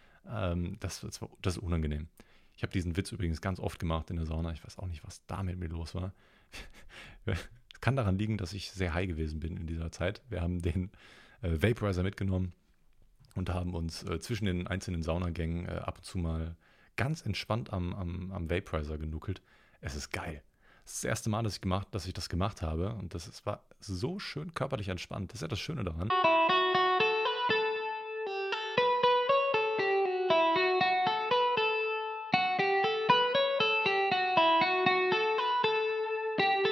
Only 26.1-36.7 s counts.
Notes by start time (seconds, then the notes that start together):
Already playing: F#4
26.24 E4
26.49 F#4
26.75 F#4
27.00 A4
27.25 B4
27.50 A4
28.27 G4
28.52 A4
28.78 B4
29.03 B4
29.29 C#5
29.54 A4
29.79 G4
30.05 F#4
30.30 E4
30.56 F#4
30.81 F#4
31.07 A4
31.31 B4
31.57 A4
32.34 F#4
32.59 G4
32.84 A4
33.10 B4
33.35 C#5
33.60 A4
33.86 G4
34.12 F#4
34.37 E4
34.61 F#4
34.86 F#4
35.12 A4
35.38 B4
35.64 A4
36.40 G4
36.65 A4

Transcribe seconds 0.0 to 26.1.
Ähm, das, das, das ist unangenehm. Ich habe diesen Witz übrigens ganz oft gemacht in der Sauna. Ich weiß auch nicht, was da mit mir los war. es kann daran liegen, dass ich sehr high gewesen bin in dieser Zeit. Wir haben den äh, Vaporizer mitgenommen und haben uns äh, zwischen den einzelnen Saunagängen äh, ab und zu mal ganz entspannt am, am, am Vaporizer genuckelt. Es ist geil. Das ist das erste Mal, dass ich, gemacht, dass ich das gemacht habe und das ist, war so schön körperlich entspannt. Das ist ja das Schöne daran.